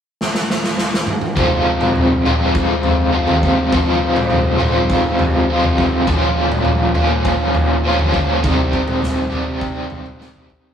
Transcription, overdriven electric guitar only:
1.36 2.29 F2 medium
1.36 2.24 C3 medium
1.36 2.27 F3 medium
1.36 2.27 G#3 medium
1.36 2.26 C4 medium
1.36 2.25 F4 medium
2.26 3.10 F2 medium
2.26 3.11 C3 medium
2.26 3.13 F3 medium
2.26 3.13 G#3 medium
2.26 3.14 C4 medium
2.26 3.15 F4 medium
3.12 3.70 F2 medium
3.12 3.70 C3 medium
3.12 3.74 F3 medium
3.12 3.71 G#3 medium
3.12 3.75 C4 medium
3.12 3.76 F4 medium
3.73 4.59 F2 medium
3.73 4.60 C3 medium
3.73 4.60 F3 medium
3.73 4.59 G#3 medium
3.73 4.59 C4 medium
3.73 4.57 F4 medium
4.58 5.48 C3 medium
4.58 5.47 F3 medium
4.58 5.47 G#3 medium
4.58 5.52 C4 medium
4.58 5.46 F4 medium
4.62 5.48 F2 medium
5.49 6.06 F2 medium
5.49 6.07 C3 medium
5.49 6.07 F3 medium
5.49 6.08 G#3 medium
5.49 6.10 C4 medium
5.49 6.08 F4 medium
6.07 6.94 A#2 medium
6.07 6.94 F3 medium
6.07 6.96 A#3 medium
6.07 6.94 C#4 medium
6.07 6.93 F4 medium
6.94 7.82 A#2 medium
6.94 7.83 F3 medium
6.94 7.86 A#3 medium
6.94 7.82 C#4 medium
6.94 7.82 F4 medium
7.84 8.41 A#2 medium
7.84 8.42 F3 medium
7.84 8.44 A#3 medium
7.84 8.43 C#4 medium
7.84 8.43 F4 medium
8.43 9.29 C3 medium
8.43 9.30 D#3 medium
8.43 9.30 G3 medium
8.43 9.30 C4 medium
8.43 9.29 G4 medium
9.30 10.18 C3 medium
9.30 10.18 D#3 medium
9.30 10.18 G3 medium
9.30 10.18 C4 medium
9.30 10.17 G4 medium
10.19 10.73 C3 medium
10.19 10.73 D#3 medium
10.19 10.73 G3 medium
10.19 10.73 C4 medium
10.19 10.73 G4 medium

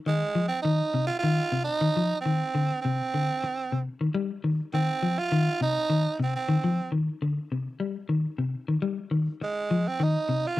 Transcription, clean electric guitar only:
0.06 0.22 D#3 medium
0.35 0.51 F3 medium
0.65 0.81 D#3 medium
0.94 1.10 C3 medium
1.24 1.39 D#3 medium
1.52 1.68 C3 medium
1.81 1.89 D#3 medium
1.97 2.12 F3 medium
2.26 2.42 D#3 medium
2.55 2.71 D3 medium
2.85 3.01 C3 medium
3.14 3.30 D3 medium
3.44 muted clean electric guitar stroke medium
3.72 3.88 C3 medium
4.01 4.09 D#3 medium
4.14 4.31 G3 medium
4.44 4.60 D#3 medium
4.74 4.90 D#3 medium
5.03 5.19 F3 medium
5.32 5.48 D#3 medium
5.61 5.77 C3 medium
5.90 6.06 D#3 medium
6.20 6.35 C3 medium
6.49 6.57 D#3 medium
6.64 6.80 F3 medium
6.92 7.08 D#3 medium
7.22 7.38 D3 medium
7.52 7.68 C3 medium
7.80 7.96 G3 medium
8.09 8.25 D#3 medium
8.38 8.55 C3 medium
8.68 8.76 D#3 medium
8.82 8.98 G3 medium
9.11 9.27 D#3 medium
9.41 muted clean electric guitar stroke medium
9.71 9.87 F3 medium
10.00 10.16 D#3 medium
10.29 10.45 C3 medium

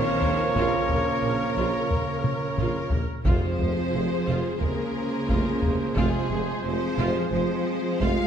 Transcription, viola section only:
0.00 0.19 F4 medium
0.00 3.03 A#4 medium
0.22 0.30 A#3 soft
0.56 0.87 F4 medium
0.89 0.97 A#3 soft
1.22 1.30 C#4 soft
1.56 1.88 F4 medium
1.90 1.98 A#3 soft
2.58 2.90 F4 medium
2.92 3.00 A#3 soft
3.24 3.57 F4 medium
3.24 8.27 G#4 medium
3.59 3.67 G#3 soft
3.93 4.01 C4 soft
4.26 4.58 F4 medium
4.61 4.69 G#3 medium
5.28 5.61 F4 medium
5.62 5.70 G#3 soft
5.97 6.29 F4 medium
6.30 6.38 G#3 soft
6.64 6.72 C4 soft
6.98 7.30 F4 medium
7.33 7.41 G#3 medium
8.01 8.27 F4 medium

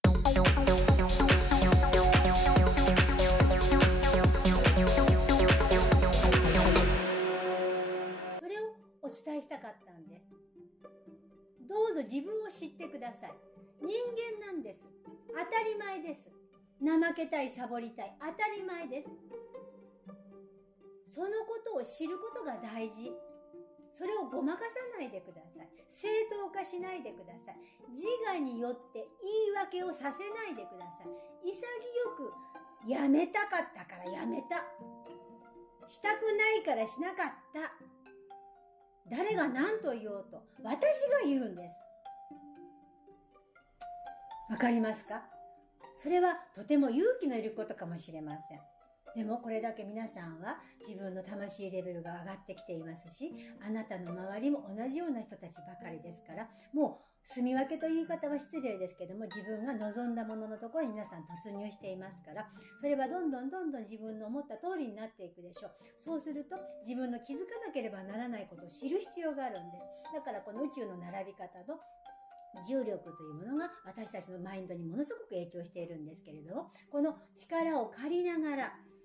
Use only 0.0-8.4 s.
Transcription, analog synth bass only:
0.15 0.22 F#1 medium
0.25 0.32 F#1 loud
0.36 0.43 F#1 medium
0.57 0.63 F#1 medium
0.67 0.74 F#1 loud
0.78 0.84 F#1 medium
0.99 1.05 E1 medium
1.09 1.16 E1 loud
1.20 1.26 E1 medium
1.41 1.47 F#1 medium
1.51 1.58 F#1 loud
1.62 1.68 F#1 medium
1.83 1.89 F#1 medium
1.93 2.00 F#1 medium
2.04 2.10 F#1 medium
2.25 2.31 F#1 medium
2.35 2.42 E1 medium
2.46 2.52 F#1 medium
2.67 2.73 F#1 medium
2.77 2.84 F#1 loud
2.88 2.94 F#1 medium
3.09 3.15 F#1 medium
3.19 3.26 F#1 loud
3.30 3.36 F#1 loud
3.51 3.57 F#1 medium
3.61 3.68 F#1 loud
3.72 3.78 F#1 medium
3.92 3.99 F#1 medium
4.03 4.10 F#1 loud
4.13 4.20 F#1 medium
4.34 4.41 E1 medium
4.45 4.52 E1 loud
4.55 4.62 E1 loud
4.76 4.83 F#1 medium
4.87 4.94 F#1 loud
4.97 5.04 F#1 medium
5.18 5.25 F#1 medium
5.29 5.36 F#1 loud
5.39 5.46 F#1 loud
5.60 5.67 F#1 medium
5.71 5.77 E1 loud
5.81 5.88 F#1 medium
6.02 6.09 F#1 medium
6.13 6.19 G1 loud
6.23 6.30 A1 loud
6.44 6.51 F#1 medium
6.55 6.61 F#1 loud
6.65 6.72 F#1 loud
6.76 6.95 F#1 medium

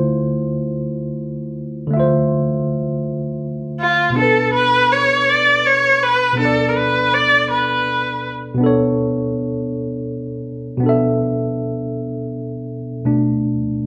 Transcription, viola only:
3.80 4.13 F4 medium
4.18 4.51 A4 medium
4.54 4.93 B4 loud
4.92 5.30 C#5 medium
5.29 5.68 D5 medium
5.66 6.04 C#5 medium
6.02 6.39 B4 loud
6.40 6.70 A4 medium
6.69 6.78 A#4 medium
6.76 7.15 B4 medium
7.14 7.50 D5 medium
7.51 8.29 B4 medium

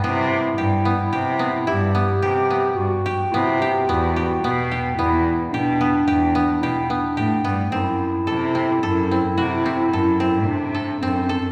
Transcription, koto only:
0.00 0.85 B3 medium
0.00 0.58 G4 medium
0.58 1.12 G4 medium
0.85 1.39 B3 medium
1.13 2.22 G4 medium
1.39 1.94 B3 medium
1.67 3.93 E4 medium
1.95 2.50 B3 medium
2.22 3.05 G4 medium
2.51 3.33 B3 medium
3.06 3.61 G4 medium
3.34 3.88 B3 medium
3.62 4.16 G4 medium
3.89 4.44 B3 medium
4.16 4.71 G4 medium
4.44 4.98 B3 medium
4.72 5.53 G4 medium
4.99 5.80 B3 medium
5.54 6.07 G4 medium
5.81 6.35 B3 medium
6.08 6.63 G4 medium
6.35 6.90 B3 medium
6.63 7.17 G4 medium
6.90 7.44 B3 medium
7.17 9.21 G4 medium
7.44 7.78 B3 medium
7.72 8.54 C4 medium
8.27 8.83 A4 medium
8.55 9.11 C4 medium
8.83 9.93 A4 medium
9.11 9.65 C4 medium
9.38 11.49 F#4 medium
9.66 10.20 C4 medium
9.93 10.74 A4 medium
10.20 11.02 C4 medium
10.75 11.29 A4 medium
11.03 11.52 C4 medium
11.29 11.52 A4 medium

